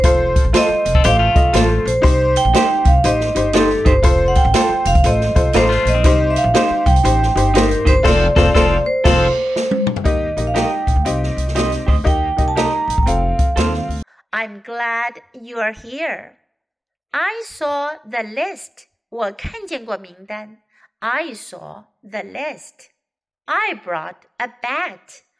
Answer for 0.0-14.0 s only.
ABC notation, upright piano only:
X:1
M:4/4
L:1/8
Q:"Swing" 1/4=120
K:Fmix
V:1 name="Upright piano"
[FAc] z [FAc] z [FAc] [FAe] [FAc] z | [EGc] z [EGc] z [EGc] [EGc] [EGA] z | [FAc] z [FAc] z [FAc] [FAc] [FAc] z | [EGc] z [EGc] z [EGc] [EGc] [EGc] z |
[FAc] [FAc] [FAc] z [FAc] z3 | [B,EGe] [B,EGe] [B,EGe] z [CEGe] z [CEGe] z | [B,EGe] [B,EGe] [B,EGe] z [CFAf] z [CFAf] z |]